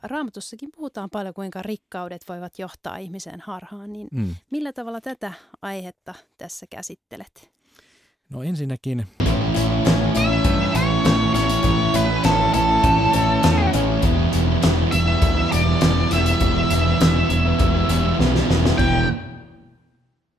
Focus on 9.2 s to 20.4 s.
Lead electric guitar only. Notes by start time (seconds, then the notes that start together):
10.17 E5
10.76 C#5
11.34 C#5
11.95 B4
12.25 A4
12.54 A4
14.91 E5
15.52 D5
16.13 E5
18.78 G5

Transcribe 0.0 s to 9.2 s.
raamatussakin puhutaan paljon, kuinka rikkaudet voivat johtaa ihmisen harhaan. Niin mm. millä tavalla tätä aihetta tässä käsittelet? No ensinnäkin